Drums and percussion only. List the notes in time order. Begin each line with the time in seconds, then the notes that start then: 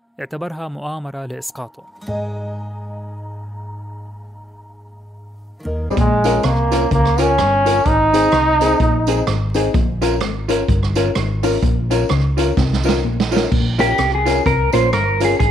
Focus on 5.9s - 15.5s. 5.97 kick, closed hi-hat
6.24 closed hi-hat, tambourine
6.43 cross-stick, closed hi-hat
6.72 closed hi-hat, tambourine
6.91 kick, closed hi-hat
7.05 cross-stick
7.18 closed hi-hat, tambourine
7.38 cross-stick, closed hi-hat
7.66 closed hi-hat, tambourine
7.85 kick, closed hi-hat
8.14 closed hi-hat, tambourine
8.32 cross-stick, closed hi-hat
8.61 closed hi-hat, tambourine
8.80 kick, closed hi-hat
9.07 closed hi-hat, tambourine
9.27 cross-stick, closed hi-hat
9.54 closed hi-hat, tambourine
9.74 kick, closed hi-hat
10.02 closed hi-hat, tambourine
10.20 cross-stick, closed hi-hat
10.49 closed hi-hat, tambourine
10.68 kick, closed hi-hat
10.83 cross-stick
10.95 closed hi-hat, tambourine
11.15 cross-stick, closed hi-hat
11.43 open hi-hat, tambourine
11.62 kick, closed hi-hat
11.91 closed hi-hat, tambourine
12.09 cross-stick, closed hi-hat
12.38 closed hi-hat, tambourine
12.57 kick, snare
12.73 snare
12.84 tambourine
12.88 snare
13.20 snare
13.32 tambourine
13.36 snare
13.52 kick, crash
13.79 closed hi-hat, tambourine
13.98 cross-stick, closed hi-hat
14.26 closed hi-hat, tambourine
14.46 kick, closed hi-hat
14.72 closed hi-hat, tambourine
14.93 cross-stick, closed hi-hat
15.20 closed hi-hat, tambourine
15.40 kick, closed hi-hat